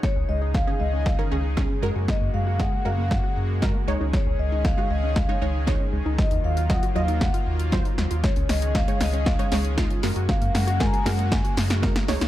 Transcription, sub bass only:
\new Staff \with { instrumentName = "Sub bass" } { \clef bass \time 4/4 \key des \major \tempo 4 = 117 r16 des,16 des,4 des,4 des,4 ges,16 ges,16~ | ges,16 ges,16 ges,4 ges,4 ges,4 des,16 des,16~ | des,16 des,16 des,4 des,4 des,4 des,16 des,16~ | des,16 ees,16 ees,4 ees,4 ees,4 ees,16 ees,16~ |
ees,16 des,16 des,4 des,4 des,4 ges,16 ges,16~ | ges,16 ges,16 ges,4 ges,4 ges,4 des,16 des,16 | }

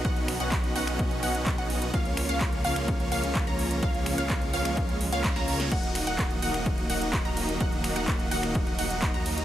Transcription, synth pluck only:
\new Staff \with { instrumentName = "Synth pluck" } { \time 4/4 \key ees \minor \tempo 4 = 127 fis''8. fis''8. fis''4 fis''8. fis''8. | f''8. f''8. f''4 f''8. bes''8. | f''8. f''8. f''4 r16 f''8 bes''8. | ges''8. ges''8. ges''4 ges''8. bes''8. |
ges''8. ges''8. ges''4 ges''8. bes''8. | }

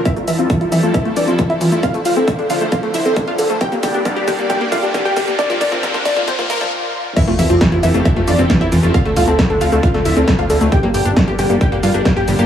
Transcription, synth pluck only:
\new Staff \with { instrumentName = "Synth pluck" } { \time 4/4 \key f \major \tempo 4 = 135 <e' e''>16 f'16 <e' e''>16 f'16 r16 f'16 <e' e''>16 f'16 <e' e''>16 f'16 <d' d''>16 f'16 f'16 <e' e''>16 f'16 f'16 | <f' f''>16 a'16 <f' f''>16 a'16 r16 a'16 <f' f''>16 a'16 <f' f''>16 a'16 <e' e''>16 a'16 a'16 <f' f''>16 a'16 a'16 | <g' g''>16 g'16 <g' g''>16 g'16 r16 g'16 <g' g''>16 g'16 <g' g''>16 g'16 <f' f''>16 g'16 g'16 <g' g''>16 g'16 g'16 | <d' d''>16 f'16 <d' d''>16 f'16 r16 f'16 <d' d''>16 f'16 <c' c''>16 f'16 <bes bes'>16 f'16 r4 |
<e' e''>16 f'16 <e' e''>16 f'16 r16 f'16 <e' e''>16 f'16 <e' e''>16 f'16 <d' d''>16 f'16 f'16 <e' e''>16 f'16 f'16 | <f' f''>16 a'16 <f' f''>16 a'16 r16 a'16 <f' f''>16 a'16 <f' f''>16 a'16 <e' e''>16 a'16 a'16 <f' f''>16 a'16 a'16 | <g' g''>16 g'16 <g' g''>16 g'16 r16 g'16 <g' g''>16 g'16 <g' g''>16 g'16 <f' f''>16 g'16 g'16 <g' g''>16 g'16 g'16 | }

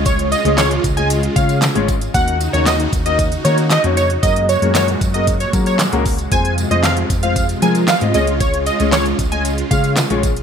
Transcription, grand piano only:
\new Staff \with { instrumentName = "Grand piano" } { \time 4/4 \key des \major \tempo 4 = 115 <aes des' f' aes' des''>8 r16 <aes des' f' aes' des''>8 r8 <aes des' f' aes' ees''>8 r16 <aes des' f' aes' des''>8 r16 <aes des' f' aes' des''>8 r16 | <bes des' ees' ges' bes'>8 r16 <bes des' ees' ges' des''>8 r8 <bes des' ees' ges' bes'>8 r16 <bes des' ees' ges' bes'>8 r16 <bes des' ees' ges' des''>8 r16 | <bes des' ges' aes' bes'>8 r16 <bes des' ges' aes' bes'>8 r8 <bes des' ges' aes' bes'>8 r16 <bes des' ges' aes' bes'>8 r16 <bes des' ges' aes' bes'>8 r16 | <aes c' f' aes' c''>8 r16 <aes c' f' aes' c''>8 r8 <aes c' f' aes' c''>8 r16 <aes c' f' aes' bes'>8 r16 <aes c' f' aes' ees''>16 <aes des' f' aes' des''>8~ |
<aes des' f' aes' des''>8 r16 <aes des' f' aes' des''>8 r8 <aes des' f' aes' ees''>8 r16 <aes des' f' aes' des''>8 r16 <aes des' f' aes' des''>8 r16 | }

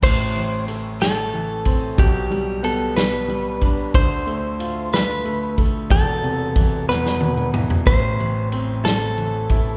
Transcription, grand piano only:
\new Staff \with { instrumentName = "Grand piano" } { \clef bass \time 6/8 \key a \minor \tempo 4. = 61 <a,, a,>8 e8 a4 e8 c'8 | <b,, b,>8 g8 b4 g8 d'8 | <d, d>8 a8 f'4 a8 a'8 | <e,, e,>8 c8 e8 <e,, e,>8 b,8 e8 |
<a,, a,>8 e8 c'4 e8 e'8 | }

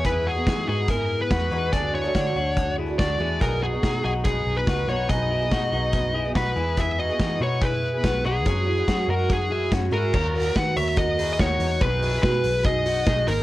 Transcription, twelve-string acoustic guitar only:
\new Staff \with { instrumentName = "Twelve-string acoustic guitar" } { \time 4/4 \key b \major \tempo 4 = 143 <e gis b e' gis'>8. <e gis b e' gis'>8. <gis b e' gis'>8 <gis b e' gis'>8. <b e' gis'>8. <e gis b e' gis'>8 | <d a d' fis' a'>8. <d a d' fis' a'>8. <a d' fis' a'>8 <a d' fis' a'>8. <d' fis' a'>8. <d a d' fis' a'>8 | <b, dis fis b dis' gis'>8. <b, dis fis b dis' gis'>8. <fis b dis' gis'>8 <fis b dis' gis'>8. <fis b dis' gis'>8. <b, dis fis b dis' gis'>8 | <b, dis fis b dis' gis'>8. <b, dis fis b dis' gis'>8. <fis b dis' gis'>8 <fis b dis' gis'>8. <fis b dis' gis'>8. <e gis b e' gis'>8 |
<e gis b e' gis'>8. <e gis b e' gis'>8. <gis b e' gis'>8 <gis b e' gis'>8. <b e' gis'>8. <e gis b e' gis'>8 | <fis gis cis' fis'>8. <fis gis cis' fis'>8. <fis gis cis' fis'>8 <fis gis cis' fis'>8. <gis cis' fis'>8. <fis gis cis' fis'>8 | <dis ais cis' fis'>8. <ais cis' fis'>4.~ <ais cis' fis'>16 <dis ais cis' fis'>8 <dis ais cis' fis'>8 <dis ais cis' fis'>8 | <b, dis gis dis' fis'>8. <gis dis' fis'>4.~ <gis dis' fis'>16 <dis gis dis' fis'>8 <dis gis dis' fis'>8 <gis ais dis' gis'>8 | }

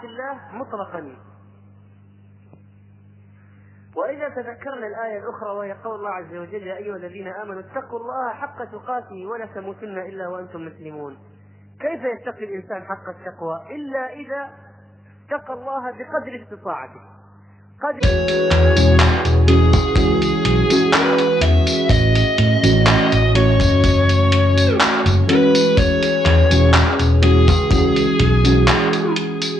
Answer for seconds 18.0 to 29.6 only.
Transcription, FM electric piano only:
\new Staff \with { instrumentName = "FM electric piano" } { \time 4/4 \key e \major \tempo 4 = 62 <e gis cis' fis'>8. <e gis cis' fis'>8 r16 <e gis cis' fis'>16 r16 <e gis cis' fis'>8. <e gis cis' fis'>4~ <e gis cis' fis'>16 | r8. <e a cis' fis'>8. <e a cis' fis'>2 <e gis cis' fis'>8~ | <e gis cis' fis'>8. <e gis cis' fis'>8 r16 <e gis cis' fis'>16 r16 <e gis cis' fis'>8. <e gis cis' fis'>4~ <e gis cis' fis'>16 | }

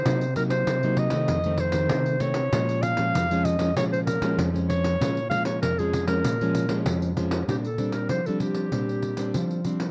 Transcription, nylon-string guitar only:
\new Staff \with { instrumentName = "Nylon-string guitar" } { \clef bass \time 4/4 \key bes \minor \tempo 4 = 97 << { <ges bes ees'>16 r16 <ges bes ees'>8. <ges bes ees'>8 <ees a c'>8 <ees a c'>8 <ees a c'>8. <ees a c'>16 r16 | <f aes des'>8. <f aes des'>8 <f aes des'>8 <f aes des'>16 <f aes des'>8. <f aes des'>8 <f aes des'>8. | <f aes des'>16 r16 <f aes des'>8. <f aes des'>8 <f aes des'>8 <f aes des'>8 <f aes des'>8. <f aes des'>8 | \key bes \major <g c' d'>16 r16 <g c' d'>8. <g c' d'>8. <g c' d'>8. <g c' d'>8. <g c' d'>8 | } \\ { c4 c4 f,4 c4 | bes,4 f,4 bes,4 f,4 | bes,4 f,4 bes,4 f,4 | bes,4 f4 bes,4 f4 | } >> }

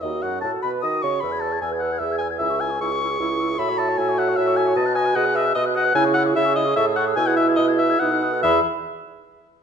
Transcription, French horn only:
\new Staff \with { instrumentName = "French horn" } { \time 3/4 \key e \major \tempo 4 = 151 fis'4 fis'2 | gis'4 b'4 gis'4 | gis'2 e'4 | fis'2.~ |
fis'4 gis'4 fis'4 | e'4 gis'4. r8 | e'2 dis'8 r8 | e8 r2 r8 | }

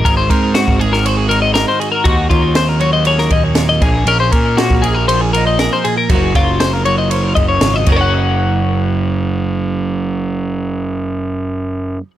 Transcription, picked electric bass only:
\new Staff \with { instrumentName = "Picked electric bass" } { \clef bass \time 4/4 \key ges \lydian \tempo 4 = 118 aes,,8 aes,8. aes,,2 r8. | ees,8 ees,2 ees,4 bes,,8 | bes,,8 bes,8. bes,,2 r8. | ges,,8 ges,,2 ges,,8 aes,,8 ges,,8~ |
ges,,1~ | ges,,1 | }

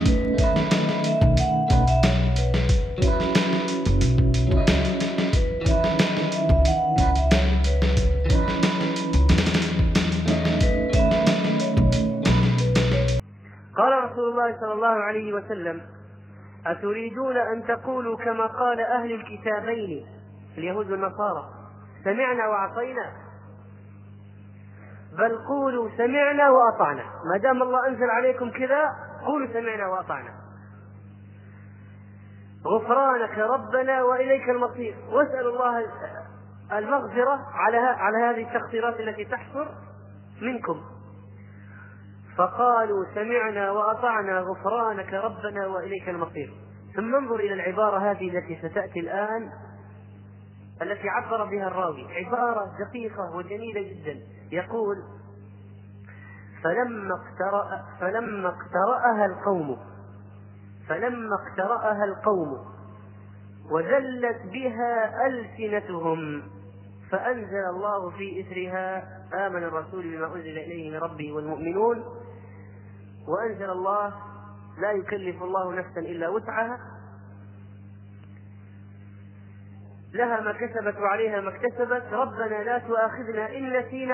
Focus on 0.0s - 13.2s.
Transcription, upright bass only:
\new Staff \with { instrumentName = "Upright bass" } { \clef bass \time 4/4 \key cis \minor \tempo 4 = 91 r4. r16 b,,16 r8 b,,4. | r4. r16 fis,,16 b,,8. cis,16 cis,16 r8. | r4. r16 cis,16 r8 cis,4.~ | cis,8 r4 r16 cis,16 e,2 |
r4. r16 b,,16 r8 b,,4. | }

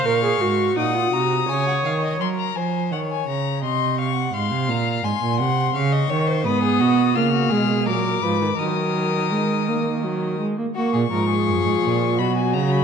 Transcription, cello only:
\new Staff \with { instrumentName = "Cello" } { \clef bass \time 3/4 \key dis \minor \tempo 4 = 84 ais,8 gis,8 ais,8 bis,8 cis8 dis8 | fis8 eis8 dis8 cis8 c4 | aes,16 c16 ais,8 aes,16 ais,16 c8 cis8 dis8 | \key ees \minor aes,8 ces8 des8 ces8 bes,8 aes,8 |
ees2~ ees8 r8 | r16 bes,16 aes,8 ges,16 aes,16 bes,8 b,8 des8 | }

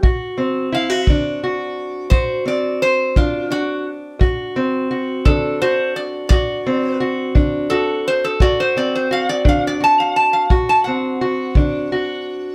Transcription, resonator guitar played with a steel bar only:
\new Staff \with { instrumentName = "Resonator guitar played with a steel bar" } { \time 12/8 \key d \mixolydian \tempo 4. = 57 r4 f''8 d''4. c''8 d''8 c''8 f'8 fis'8 r8 | r4. a'8 c''8 d''8 d''4 r4 a'8 c''16 a'16 | d''16 c''16 d''16 c''16 f''16 d''16 f''16 d''16 a''16 f''16 a''16 f''16 r16 a''16 fis''2~ fis''8 | }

